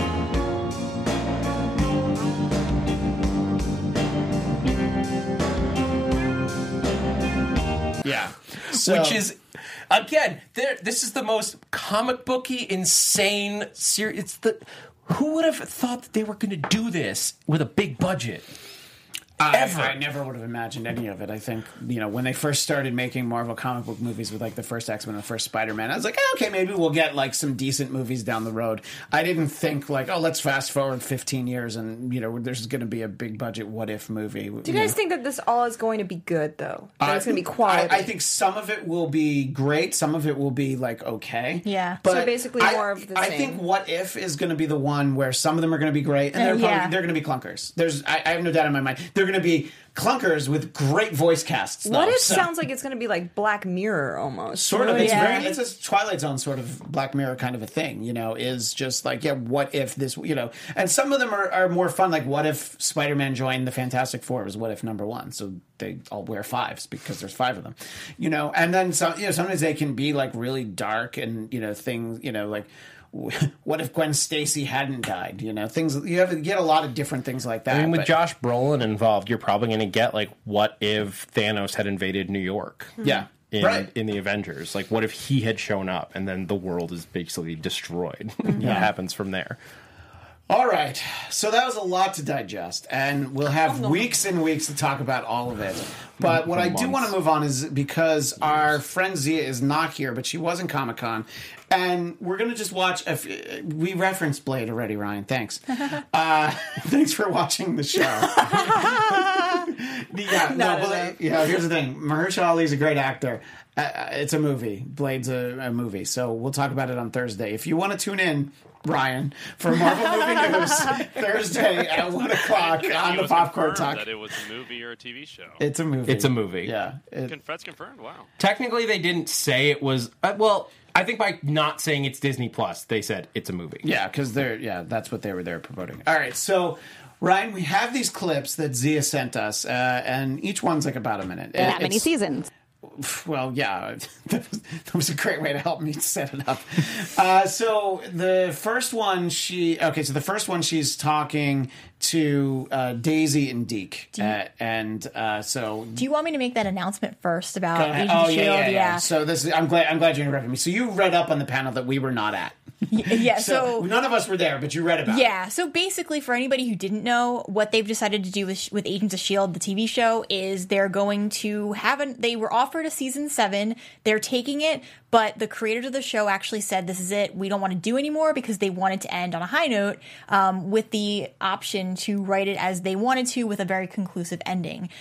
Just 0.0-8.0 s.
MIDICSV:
0, 0, Header, 1, 6, 480
1, 0, Start_track
1, 0, Tempo, 722022
1, 1188, Time_signature, 4, 2, 24, 8
1, 5331, End_track
2, 0, Start_track
2, 0, Title_t, "Tonewheel organ"
2, 0, Program_c, 0, 16
2, 0, Note_on_c, 0, 65, 53
2, 0, Note_on_c, 0, 70, 53
2, 0, Note_on_c, 0, 73, 52
2, 0, Note_on_c, 0, 77, 61
2, 1168, Note_off_c, 0, 73, 0
2, 1168, Note_off_c, 0, 77, 0
2, 1169, Note_off_c, 0, 65, 0
2, 1188, Note_on_c, 0, 74, 48
2, 1190, Note_on_c, 0, 77, 58
2, 1193, Note_on_c, 0, 67, 58
2, 3081, Note_off_c, 0, 70, 0
2, 3088, Note_off_c, 0, 74, 0
2, 3127, Note_on_c, 0, 72, 52
2, 3127, Note_on_c, 0, 79, 58
2, 5000, Note_off_c, 0, 77, 0
2, 5002, Note_off_c, 0, 67, 0
2, 5017, Note_off_c, 0, 72, 0
2, 5024, Note_on_c, 0, 67, 58
2, 5026, Note_on_c, 0, 75, 53
2, 5028, Note_on_c, 0, 70, 49
2, 5331, Note_off_c, 0, 67, 0
2, 5331, Note_off_c, 0, 70, 0
2, 5331, Note_off_c, 0, 75, 0
2, 5331, Note_off_c, 0, 79, 0
2, 5331, End_track
3, 0, Start_track
3, 0, Title_t, "Sitar"
3, 0, Program_c, 1, 104
3, 0, Note_on_c, 1, 56, 81
3, 228, Note_off_c, 1, 56, 0
3, 230, Note_on_c, 1, 61, 93
3, 923, Note_off_c, 1, 61, 0
3, 957, Note_on_c, 1, 61, 92
3, 1197, Note_off_c, 1, 61, 0
3, 1200, Note_on_c, 1, 60, 83
3, 1433, Note_off_c, 1, 60, 0
3, 1436, Note_on_c, 1, 58, 81
3, 2365, Note_off_c, 1, 58, 0
3, 3585, Note_on_c, 1, 61, 79
3, 3832, Note_off_c, 1, 61, 0
3, 3835, Note_on_c, 1, 60, 82
3, 4078, Note_off_c, 1, 60, 0
3, 4093, Note_on_c, 1, 65, 86
3, 4793, Note_off_c, 1, 65, 0
3, 4801, Note_on_c, 1, 65, 72
3, 5017, Note_off_c, 1, 65, 0
3, 5331, End_track
4, 0, Start_track
4, 0, Title_t, "Clean electric guitar"
4, 0, Program_c, 2, 27
4, 0, Note_on_c, 2, 58, 62
4, 0, Note_on_c, 2, 61, 66
4, 0, Note_on_c, 2, 65, 72
4, 2, Note_on_c, 2, 53, 65
4, 9, Note_on_c, 2, 46, 59
4, 692, Note_off_c, 2, 46, 0
4, 696, Note_off_c, 2, 61, 0
4, 698, Note_off_c, 2, 58, 0
4, 700, Note_on_c, 2, 46, 69
4, 704, Note_off_c, 2, 53, 0
4, 706, Note_on_c, 2, 53, 79
4, 719, Note_on_c, 2, 58, 70
4, 721, Note_on_c, 2, 61, 76
4, 722, Note_off_c, 2, 65, 0
4, 725, Note_on_c, 2, 65, 83
4, 1170, Note_off_c, 2, 46, 0
4, 1179, Note_off_c, 2, 58, 0
4, 1180, Note_off_c, 2, 61, 0
4, 1189, Note_on_c, 2, 43, 85
4, 1196, Note_on_c, 2, 50, 77
4, 1202, Note_off_c, 2, 53, 0
4, 1205, Note_on_c, 2, 53, 85
4, 1209, Note_off_c, 2, 65, 0
4, 1209, Note_on_c, 2, 58, 87
4, 1210, Note_on_c, 2, 62, 88
4, 1219, Note_on_c, 2, 67, 93
4, 1894, Note_off_c, 2, 43, 0
4, 1898, Note_off_c, 2, 50, 0
4, 1898, Note_off_c, 2, 62, 0
4, 1900, Note_off_c, 2, 67, 0
4, 1903, Note_on_c, 2, 67, 69
4, 1904, Note_off_c, 2, 58, 0
4, 1906, Note_on_c, 2, 62, 69
4, 1911, Note_on_c, 2, 58, 67
4, 1915, Note_off_c, 2, 53, 0
4, 1918, Note_on_c, 2, 53, 66
4, 1921, Note_on_c, 2, 50, 55
4, 1928, Note_on_c, 2, 43, 59
4, 2611, Note_off_c, 2, 43, 0
4, 2613, Note_off_c, 2, 62, 0
4, 2615, Note_off_c, 2, 58, 0
4, 2618, Note_off_c, 2, 53, 0
4, 2619, Note_on_c, 2, 43, 69
4, 2620, Note_off_c, 2, 50, 0
4, 2629, Note_on_c, 2, 50, 72
4, 2632, Note_on_c, 2, 53, 68
4, 2635, Note_on_c, 2, 58, 74
4, 2641, Note_off_c, 2, 67, 0
4, 2642, Note_on_c, 2, 62, 75
4, 2644, Note_on_c, 2, 67, 81
4, 3089, Note_off_c, 2, 43, 0
4, 3089, Note_off_c, 2, 50, 0
4, 3090, Note_off_c, 2, 53, 0
4, 3092, Note_on_c, 2, 48, 77
4, 3097, Note_off_c, 2, 58, 0
4, 3098, Note_on_c, 2, 53, 82
4, 3100, Note_off_c, 2, 62, 0
4, 3103, Note_on_c, 2, 55, 87
4, 3108, Note_on_c, 2, 60, 85
4, 3114, Note_off_c, 2, 67, 0
4, 3117, Note_on_c, 2, 67, 82
4, 3805, Note_off_c, 2, 48, 0
4, 3808, Note_off_c, 2, 53, 0
4, 3813, Note_off_c, 2, 60, 0
4, 3822, Note_off_c, 2, 67, 0
4, 3824, Note_on_c, 2, 67, 73
4, 3833, Note_off_c, 2, 55, 0
4, 3833, Note_on_c, 2, 60, 69
4, 3835, Note_on_c, 2, 55, 60
4, 3840, Note_on_c, 2, 53, 60
4, 3848, Note_on_c, 2, 48, 66
4, 4530, Note_off_c, 2, 48, 0
4, 4531, Note_off_c, 2, 67, 0
4, 4535, Note_off_c, 2, 60, 0
4, 4536, Note_off_c, 2, 55, 0
4, 4538, Note_off_c, 2, 53, 0
4, 4538, Note_on_c, 2, 48, 74
4, 4547, Note_on_c, 2, 53, 84
4, 4552, Note_on_c, 2, 55, 79
4, 4560, Note_on_c, 2, 60, 83
4, 4565, Note_on_c, 2, 67, 79
4, 5007, Note_off_c, 2, 48, 0
4, 5012, Note_off_c, 2, 53, 0
4, 5014, Note_off_c, 2, 55, 0
4, 5018, Note_off_c, 2, 60, 0
4, 5018, Note_on_c, 2, 51, 82
4, 5021, Note_off_c, 2, 67, 0
4, 5026, Note_on_c, 2, 58, 89
4, 5033, Note_on_c, 2, 63, 85
4, 5040, Note_on_c, 2, 67, 95
4, 5331, Note_off_c, 2, 51, 0
4, 5331, Note_off_c, 2, 58, 0
4, 5331, Note_off_c, 2, 63, 0
4, 5331, Note_off_c, 2, 67, 0
4, 5331, End_track
5, 0, Start_track
5, 0, Title_t, "Picked electric bass"
5, 0, Program_c, 3, 34
5, 0, Note_on_c, 3, 40, 83
5, 155, Note_off_c, 3, 40, 0
5, 225, Note_on_c, 3, 46, 83
5, 431, Note_off_c, 3, 46, 0
5, 708, Note_on_c, 3, 34, 83
5, 1117, Note_off_c, 3, 34, 0
5, 1187, Note_on_c, 3, 31, 85
5, 1392, Note_off_c, 3, 31, 0
5, 1668, Note_on_c, 3, 36, 85
5, 2077, Note_off_c, 3, 36, 0
5, 2150, Note_on_c, 3, 43, 87
5, 2353, Note_off_c, 3, 43, 0
5, 2628, Note_on_c, 3, 34, 78
5, 2730, Note_off_c, 3, 34, 0
5, 2747, Note_on_c, 3, 31, 68
5, 2855, Note_off_c, 3, 31, 0
5, 2859, Note_on_c, 3, 34, 76
5, 2971, Note_off_c, 3, 34, 0
5, 2985, Note_on_c, 3, 36, 73
5, 3094, Note_off_c, 3, 36, 0
5, 3111, Note_on_c, 3, 36, 85
5, 3314, Note_off_c, 3, 36, 0
5, 3582, Note_on_c, 3, 40, 80
5, 3993, Note_off_c, 3, 40, 0
5, 4068, Note_on_c, 3, 48, 84
5, 4272, Note_off_c, 3, 48, 0
5, 4544, Note_on_c, 3, 37, 86
5, 4953, Note_off_c, 3, 37, 0
5, 5026, Note_on_c, 3, 39, 83
5, 5230, Note_off_c, 3, 39, 0
5, 5331, End_track
6, 0, Start_track
6, 0, Title_t, "Drums"
6, 226, Note_on_c, 9, 36, 102
6, 227, Note_on_c, 9, 42, 70
6, 293, Note_off_c, 9, 36, 0
6, 293, Note_off_c, 9, 42, 0
6, 471, Note_on_c, 9, 42, 57
6, 537, Note_off_c, 9, 42, 0
6, 707, Note_on_c, 9, 42, 74
6, 708, Note_on_c, 9, 38, 103
6, 773, Note_off_c, 9, 42, 0
6, 774, Note_off_c, 9, 38, 0
6, 949, Note_on_c, 9, 42, 55
6, 1015, Note_off_c, 9, 42, 0
6, 1186, Note_on_c, 9, 42, 77
6, 1187, Note_on_c, 9, 36, 101
6, 1252, Note_off_c, 9, 42, 0
6, 1253, Note_off_c, 9, 36, 0
6, 1431, Note_on_c, 9, 42, 58
6, 1498, Note_off_c, 9, 42, 0
6, 1670, Note_on_c, 9, 42, 73
6, 1671, Note_on_c, 9, 38, 91
6, 1737, Note_off_c, 9, 38, 0
6, 1737, Note_off_c, 9, 42, 0
6, 1788, Note_on_c, 9, 36, 82
6, 1855, Note_off_c, 9, 36, 0
6, 1909, Note_on_c, 9, 42, 58
6, 1976, Note_off_c, 9, 42, 0
6, 2149, Note_on_c, 9, 36, 97
6, 2153, Note_on_c, 9, 42, 80
6, 2215, Note_off_c, 9, 36, 0
6, 2219, Note_off_c, 9, 42, 0
6, 2389, Note_on_c, 9, 36, 72
6, 2392, Note_on_c, 9, 42, 63
6, 2455, Note_off_c, 9, 36, 0
6, 2458, Note_off_c, 9, 42, 0
6, 2629, Note_on_c, 9, 42, 71
6, 2630, Note_on_c, 9, 38, 98
6, 2695, Note_off_c, 9, 42, 0
6, 2696, Note_off_c, 9, 38, 0
6, 2873, Note_on_c, 9, 42, 53
6, 2939, Note_off_c, 9, 42, 0
6, 3109, Note_on_c, 9, 36, 97
6, 3110, Note_on_c, 9, 42, 72
6, 3175, Note_off_c, 9, 36, 0
6, 3176, Note_off_c, 9, 42, 0
6, 3348, Note_on_c, 9, 42, 51
6, 3415, Note_off_c, 9, 42, 0
6, 3587, Note_on_c, 9, 42, 68
6, 3588, Note_on_c, 9, 38, 97
6, 3654, Note_off_c, 9, 38, 0
6, 3654, Note_off_c, 9, 42, 0
6, 3706, Note_on_c, 9, 36, 78
6, 3773, Note_off_c, 9, 36, 0
6, 3826, Note_on_c, 9, 42, 53
6, 3892, Note_off_c, 9, 42, 0
6, 4065, Note_on_c, 9, 42, 70
6, 4066, Note_on_c, 9, 36, 99
6, 4131, Note_off_c, 9, 42, 0
6, 4133, Note_off_c, 9, 36, 0
6, 4309, Note_on_c, 9, 42, 59
6, 4375, Note_off_c, 9, 42, 0
6, 4546, Note_on_c, 9, 42, 73
6, 4547, Note_on_c, 9, 38, 96
6, 4613, Note_off_c, 9, 38, 0
6, 4613, Note_off_c, 9, 42, 0
6, 4788, Note_on_c, 9, 42, 50
6, 4855, Note_off_c, 9, 42, 0
6, 5028, Note_on_c, 9, 36, 95
6, 5029, Note_on_c, 9, 42, 75
6, 5094, Note_off_c, 9, 36, 0
6, 5096, Note_off_c, 9, 42, 0
6, 5276, Note_on_c, 9, 42, 53
6, 5331, Note_off_c, 9, 42, 0
6, 5331, End_track
0, 0, End_of_file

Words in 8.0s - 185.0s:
Yeah. So, Which is, again. This is the most comic booky, insane series. It's the. Who would have thought that they were going to do this with a big budget? I, ever. I never would have imagined any of it. I think you know when they first started making Marvel comic book movies with like the first X Men and the first Spider Man, I was like, oh, okay, maybe we'll get like some decent movies down the road. I didn't think like, oh, let's fast forward 15 years and you know there's going to be a big budget What If movie. Do you guys think that this all is going to be good, though? That it's going to be quality? I, I think some of it will be great. Some of it will be like okay. Yeah. but So basically I- more of the I same. think What If is going to be the one where some of them are going to be great, and they're Uh, probably, yeah. they're going to be clunkers. There's I, I have no doubt in my mind they're going to be clunkers with great voice casts. what though, if so- sounds like it's going to be like Black Mirror almost? Sort of. Oh, it's Yeah. very. It's a Twilight Zone sort of Black Mirror kind of a thing. You know, is just like yeah. What if this? You know, and some of them are, are more fun. Like what if Spider Man joined the Fantastic Four? It Was what if number one? So they all wear fives because there's five of them. You know, and then some. You know, sometimes they can be like really dark and you know things. You know, like. What if Gwen Stacy hadn't died? You know, things you have you get a lot of different things like that. I mean, with but- Josh Brolin involved, you're probably going to get like, what if Thanos had invaded New York? Hmm. yeah, in, right. in the Avengers. Like, what if he had shown up and then the world is basically destroyed? what happens from there? All right. So that was a lot to digest, and we'll have oh, weeks and weeks to talk about all of it. But mm, what I do want to move on is because our friend Zia is not here, but she was in Comic Con, and we're going to just watch. A f- we referenced Blade already, Ryan. Thanks. Uh, thanks for watching the show. yeah, no, but, yeah. Here's the thing: Mahershala Ali's a great actor. Uh, it's a movie. Blade's a, a movie, so we'll talk about it on Thursday. If you want to tune in, Ryan, for Marvel Movie News Thursday at one o'clock on the Popcorn Talk. That it was a movie or a TV show. It's a movie. It's a movie. Yeah. It- Con- That's confirmed. Wow. Technically, they didn't say it was. Uh, well, I think by not saying it's Disney Plus, they said it's a movie. Yeah, because they're yeah, that's what they were there promoting. All right, so Ryan, we have these clips that Zia sent us, uh, and each one's like about a minute. And that many seasons. Well, yeah, that was, that was a great way to help me set it up. Uh, so the first one, she okay. So the first one, she's talking to uh, Daisy and Deke, uh, and uh, so Do you want me to make that announcement first about oh yeah, Shield? yeah, yeah, So this, is, I'm glad, I'm glad you interrupted me. So you read up on the panel that we were not at. Yeah. So, So, none of us were there, but you read about. it. Yeah, so basically, for anybody who didn't know, what they've decided to do with, with Agents of S.H.I.E.L.D., the TV show, is they're going to have an. They were offered a season seven. They're taking it, but the creators of the show actually said, This is it. We don't want to do anymore because they wanted to end on a high note um, with the option to write it as they wanted to with a very conclusive ending.